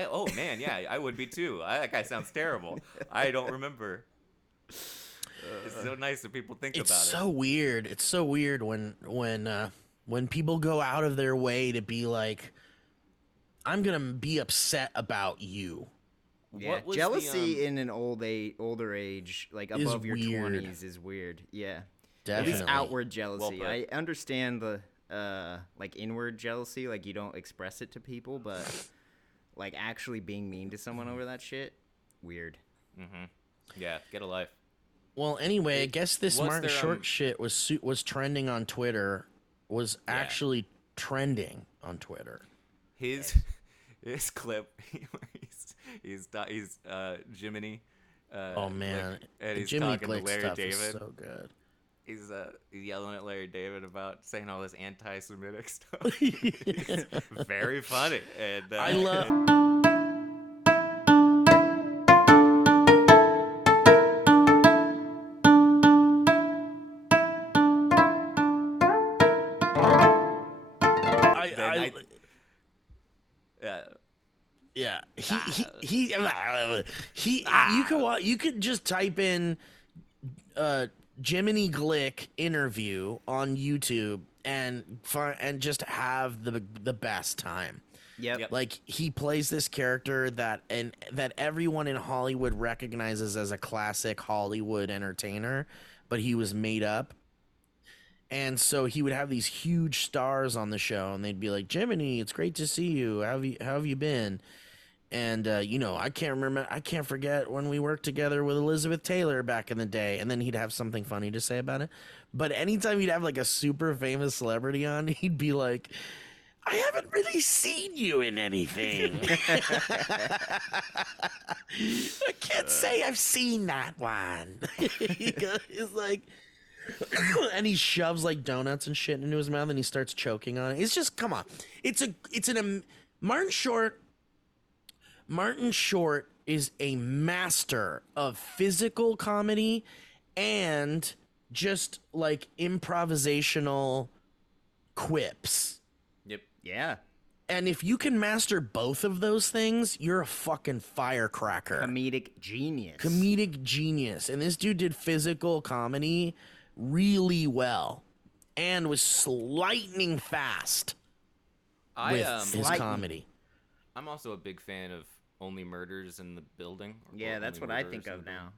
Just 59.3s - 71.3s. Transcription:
59.30 59.47 D4 medium
59.30 60.47 D4 medium
59.30 59.83 E4 medium
59.30 61.35 E4 medium
59.47 61.07 D4 medium
59.84 60.66 E4 medium
60.66 61.46 E4 medium
61.07 62.27 D4 medium
61.47 63.08 E4 medium
61.51 61.85 E4 medium
61.85 62.14 D4 medium
62.08 64.27 F4 medium
62.27 62.66 D4 medium
62.27 62.93 A4 medium
62.66 64.26 D4 medium
62.87 63.14 A#4 loud
63.08 63.85 E4 medium
63.08 63.66 A4 medium
63.66 63.92 A4 medium
63.86 64.63 E4 medium
63.86 64.53 A#4 loud
64.27 65.44 D4 medium
64.47 67.53 A4 medium
64.64 66.26 E4 medium
65.44 65.83 D4 medium
65.83 67.54 D4 medium
66.27 67.11 E4 medium
67.11 67.97 E4 medium
67.55 68.36 D4 medium
67.91 68.04 F4 soft
67.97 69.20 E4 soft
67.97 69.88 E4 soft
68.37 70.79 D4 soft
68.81 69.26 A4 medium
69.20 69.67 E4 soft
69.20 70.08 A#4 medium
69.61 70.07 F4 soft
69.75 69.99 D3 soft
69.75 69.93 E3 soft
69.82 69.99 F3 soft
69.82 71.03 A3 soft
69.87 70.08 A#3 soft
69.87 71.34 D4 soft
69.93 71.12 E4 soft
69.99 70.87 E4 soft
69.99 71.14 F4 soft
69.99 70.83 A4 medium
70.81 71.29 F4 soft
70.81 71.18 A4 medium
70.97 71.24 A#5 soft
71.03 71.34 F5 soft
71.03 71.18 A5 soft
71.08 71.28 E5 soft
71.12 71.34 A#4 soft
71.12 71.34 D5 soft
71.18 71.34 A4 soft
71.22 71.34 E4 soft
71.22 71.34 F4 soft

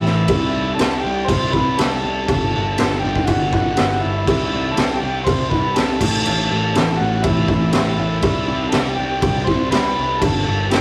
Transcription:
0.00 0.28 A2 medium
0.00 0.29 E3 medium
0.00 0.30 A3 medium
0.00 0.73 E4 loud
0.05 0.28 A1 loud
0.05 snare soft
0.28 0.73 C2 loud
0.28 0.75 C3 loud
0.28 kick loud
0.28 crash medium
0.33 0.58 G3 loud
0.33 0.53 C4 loud
0.54 0.81 C4 medium
0.59 0.79 G3 medium
0.74 1.28 C3 loud
0.74 1.03 A4 loud
0.79 1.02 C2 loud
0.79 1.06 G3 loud
0.79 1.01 C4 loud
0.79 snare loud
0.79 crash medium
1.00 1.26 C2 loud
1.00 1.52 C4 medium
1.00 1.28 G4 loud
1.07 1.56 G3 medium
1.24 1.51 C2 medium
1.24 1.53 C5 loud
1.29 kick loud
1.29 crash medium
1.52 1.76 C2 loud
1.52 1.81 C4 medium
1.52 1.79 B4 loud
1.52 kick medium
1.57 1.80 G3 medium
1.77 2.01 C2 loud
1.77 2.26 C3 medium
1.77 2.29 G3 medium
1.77 2.25 A4 loud
1.77 snare loud
1.77 crash medium
1.82 2.29 C4 medium
2.04 2.26 C2 loud
2.26 2.51 G1 loud
2.26 2.77 G2 medium
2.26 2.57 D3 loud
2.26 2.98 A4 loud
2.26 kick loud
2.26 crash medium
2.32 2.53 G3 loud
2.53 2.77 G1 medium
2.53 2.83 G3 medium
2.58 2.79 D3 medium
2.78 3.01 G1 loud
2.78 3.28 G2 medium
2.78 3.06 D3 loud
2.78 snare loud
2.78 crash medium
2.83 3.01 G3 loud
2.99 3.51 G3 medium
2.99 3.25 G4 medium
3.04 3.26 G1 medium
3.04 3.56 D3 medium
3.16 kick medium
3.24 3.50 G1 loud
3.24 3.73 F#4 medium
3.24 kick loud
3.24 crash medium
3.53 3.75 G1 medium
3.53 3.82 G3 medium
3.53 kick medium
3.57 3.79 D3 medium
3.74 4.25 G2 medium
3.74 4.02 F#4 medium
3.74 snare loud
3.74 crash medium
3.79 4.00 G1 medium
3.79 4.27 D3 medium
3.83 4.27 G3 medium
4.00 4.78 E4 loud
4.04 4.26 G1 medium
4.25 4.72 C2 loud
4.25 4.72 C3 medium
4.25 4.53 G3 loud
4.25 kick loud
4.25 crash medium
4.30 4.49 C4 loud
4.50 4.77 C4 medium
4.55 4.74 G3 medium
4.71 5.25 C3 loud
4.71 5.00 A4 loud
4.76 5.00 C2 medium
4.76 5.03 G3 loud
4.76 4.98 C4 loud
4.76 snare loud
4.76 crash medium
4.96 5.47 C4 medium
4.96 5.22 G4 medium
5.03 5.25 C2 medium
5.03 5.53 G3 medium
5.24 5.49 C2 loud
5.24 5.49 C5 loud
5.24 kick loud
5.24 crash medium
5.49 5.74 C2 loud
5.49 5.80 C4 medium
5.49 5.76 B4 medium
5.49 kick medium
5.54 5.78 G3 medium
5.74 6.00 C3 medium
5.74 6.21 A4 loud
5.74 snare loud
5.74 crash medium
5.79 6.01 C2 medium
5.79 6.01 G3 medium
5.79 6.01 C4 medium
6.01 6.23 A1 medium
6.01 6.27 E3 medium
6.01 6.29 A3 medium
6.01 kick loud
6.01 crash loud
6.06 6.23 A2 medium
6.22 6.72 A2 medium
6.22 7.01 A4 loud
6.22 crash medium
6.27 6.48 A1 loud
6.27 6.54 E3 loud
6.27 6.49 A3 loud
6.50 6.73 A1 medium
6.50 6.76 A3 medium
6.54 6.76 E3 medium
6.73 6.97 A1 medium
6.73 7.24 A2 loud
6.73 7.03 E3 loud
6.73 snare loud
6.73 crash medium
6.78 6.98 A3 loud
6.96 7.22 A1 loud
6.96 7.47 A3 medium
6.96 7.24 F#4 loud
7.03 7.52 E3 medium
7.22 7.47 A1 loud
7.22 7.72 E4 medium
7.22 kick loud
7.22 crash medium
7.48 7.71 A1 medium
7.48 7.77 A3 medium
7.48 kick medium
7.53 7.75 E3 medium
7.72 7.96 A1 loud
7.72 8.21 A2 medium
7.72 7.93 E4 medium
7.72 snare loud
7.72 crash medium
7.76 8.24 E3 medium
7.76 8.25 A3 medium
7.95 8.21 A1 loud
7.95 8.68 E4 loud
8.22 8.68 C2 loud
8.22 8.72 C3 loud
8.22 8.51 G3 loud
8.22 kick loud
8.22 crash medium
8.28 8.47 C4 loud
8.48 8.76 C4 medium
8.52 8.74 G3 medium
8.69 8.95 C2 loud
8.69 8.81 A4 medium
8.69 snare loud
8.69 crash medium
8.73 9.23 C3 loud
8.73 9.02 G3 loud
8.73 8.98 C4 loud
8.96 9.20 C2 medium
8.96 9.45 C4 medium
8.96 9.48 G4 loud
9.03 9.50 G3 medium
9.22 9.45 C2 loud
9.22 kick loud
9.22 crash medium
9.44 9.70 C2 medium
9.44 9.76 C4 medium
9.44 9.69 C5 medium
9.44 kick medium
9.51 9.73 G3 medium
9.70 9.93 C2 loud
9.70 10.19 C3 medium
9.70 10.21 G3 medium
9.70 10.23 B4 medium
9.70 snare loud
9.70 crash medium
9.77 10.23 C4 medium
9.99 10.20 C2 medium
10.19 10.44 G1 loud
10.19 10.70 G2 loud
10.19 10.50 D3 loud
10.19 10.67 A4 medium
10.19 kick loud
10.19 crash medium
10.25 10.45 G3 loud
10.46 10.69 G1 medium
10.46 10.75 G3 medium
10.52 10.73 D3 medium
10.70 10.81 G1 medium
10.70 10.81 G2 loud
10.70 10.81 G4 medium
10.70 snare loud
10.70 crash medium
10.74 10.81 D3 loud
10.74 10.81 G3 loud

